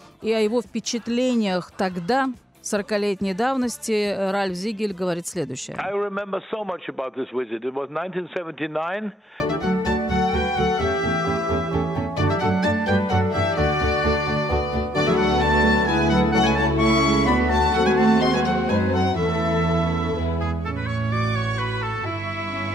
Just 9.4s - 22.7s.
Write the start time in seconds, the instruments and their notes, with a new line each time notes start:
9.40 french horn section A3 D4
9.49 cello section E3, flute section G4, violin section E5, oboe E5
9.61 double bass section D2, cello section F#3, viola section F#3 F#4, violin section F#4 A4 F#5, flute section A4, oboe F#5
9.85 double bass section D2, viola section F#3 F#4, cello section A3, bassoon F#4, violin section F#4 A4 A5, flute section D5, oboe A5
10.09 double bass section D2, viola section F#3 F#4, cello section F#3, violin section F#4 A4 F#5, flute section A4, oboe F#5
10.31 double bass section D2, viola section F#3 F#4, cello section G3, violin section F#4 A4 G5, flute section B4, oboe G5
10.56 double bass section D2, cello section F#3, viola section F#3 F#4, violin section F#4 A4 F#5, flute section A4, oboe F#5
10.79 double bass section E2, cello section E3, french horn section A3 C#4, viola section A3 C#4, bassoon G4, violin section G4 A4 E5, flute section G4, oboe E5
11.03 double bass section E2, viola section A3 C#4, violin section G4 A4
11.25 double bass section E2, viola section A3 C#4, bassoon E4, violin section G4 A4
11.49 double bass section E2, viola section A3 C#4, violin section G4 A4
11.71 double bass section E2, viola section A3 C#4, bassoon C#4, violin section G4 A4
11.95 double bass section E2, viola section A3 C#4, violin section G4 A4
12.17 double bass section F#2, cello section D3, viola section A3 D4, french horn section A3 D4, bassoon D4, violin section F#4 A4 D5, flute section F#4, oboe D5
12.29 cello section E3, flute section G4, oboe E5, violin section E5
12.40 double bass section F#2, cello section F#3, viola section A3 D4, violin section F#4 A4 F#5, flute section A4, oboe F#5
12.63 double bass section F#2, viola section A3 D4, cello section A3, violin section F#4 A4 A5, flute section D5, oboe A5
12.86 double bass section F#2, cello section G3, viola section A3 D4, violin section F#4 A4 G5, flute section B4, oboe G5
13.09 double bass section F#2, cello section F#3, viola section A3 D4, bassoon D4, violin section F#4 A4 F#5, flute section A4, oboe F#5
13.32 double bass section F#2, cello section E3, viola section A3 D4, violin section F#4 A4 E5, flute section G4, oboe E5
13.56 double bass section D2, cello section D3, french horn section A3 F#4, viola section A3 D4, bassoon F#4, flute section F#4, violin section F#4 A4 D5, oboe D5
13.80 double bass section D2, viola section A3 D4, violin section F#4 A4
14.03 double bass section D2, viola section A3 D4, bassoon D4, violin section F#4 A4
14.27 double bass section D2, viola section A3 D4, violin section F#4 A4
14.49 double bass section D2, viola section A3 D4, bassoon B3, violin section F#4 A4
14.73 double bass section D2, viola section A3 D4, violin section F#4 A4
14.94 double bass section D2, cello section D3, bassoon A3, french horn section B3 F#4, viola section B3 F#4, violin section D4 B4 D5, flute section F#4, oboe D5
15.07 cello section E3, flute section G#4, oboe E5, violin section E5
15.17 cello section F#3, flute section A4, violin section F#5, oboe F#5
15.40 viola section A3 D4, cello section A3, violin section F#4 A5, flute section D5, oboe A5
15.65 viola section F#3
15.87 double bass section D2, viola section G#3 E4, cello section G#3, bassoon B3, violin section E4 B4 G#5, french horn section E4, flute section B4, oboe G#5
16.10 cello section F#3, flute section A4, oboe F#5, violin section F#5
16.32 double bass section C#2, cello section F#3, french horn section A3, viola section A3 F#4, bassoon C#4, violin section E4 A4 F#5, flute section A4, oboe F#5
16.43 cello section G#3, flute section B4, oboe G#5, violin section G#5
16.55 cello section A3, flute section C#5, oboe A5, violin section A5
16.78 viola section A3 E4, cello section C#4, bassoon E4, flute section E5, oboe C#6, violin section C#6
17.04 viola section G#3
17.26 double bass section D2, viola section F#3 D4, cello section B3, bassoon F#4, french horn section F#4, violin section F#4 A4 B5, flute section D5, oboe B5
17.49 cello section A3, flute section C#5, oboe A5, violin section A5
17.73 double bass section D#2, cello section F#3, viola section A3 C4, french horn section C4 F#4, violin section F#4 A4 F#5, flute section A4, oboe F#5
17.85 cello section G#3, flute section B4, violin section G#5, oboe G#5
17.97 cello section A3, flute section C5, violin section A5, oboe A5
18.21 viola section G#3, french horn section C4 F#4, cello section C4, violin section C5 C6, flute section D#5, oboe C6
18.33 cello section G#3, flute section B4, oboe G#5, violin section G#5
18.45 cello section F#3, flute section A4, violin section F#5, oboe F#5
18.68 double bass section F#2, viola section F#3, cello section G#3, violin section D#4 G#5, flute section B4, oboe G#5
18.93 cello section F#3, flute section A4, violin section F#5, oboe F#5
19.17 double bass section E2, cello section E3, viola section A3 C#4, french horn section B3 A4, bassoon E4, violin section E4 A4 E5, flute section A4, oboe E5
20.15 double bass section E2, viola section G#3 B3, french horn section B3 G#4, violin section E4 B4
20.41 oboe G#4, violin section G#5
20.64 double bass section A1, cello section A2, viola section C#4, oboe A4, violin section A5 C#6
20.77 oboe B4, violin section B5
20.87 oboe C#5, violin section C#6
21.12 viola section F#4, oboe D5, violin section D6
21.35 oboe C#5, violin section C#6
21.59 oboe B4, violin section B5
21.83 oboe A4, violin section A5
22.05 double bass section G1, cello section G2, viola section E4, oboe E4, violin section E5 C#6
22.52 viola section C#4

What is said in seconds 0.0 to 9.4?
и о его впечатлениях тогда, 40-летней давности, Ральф Зигель говорит следующее. I remember so much about this visit. It was 1979,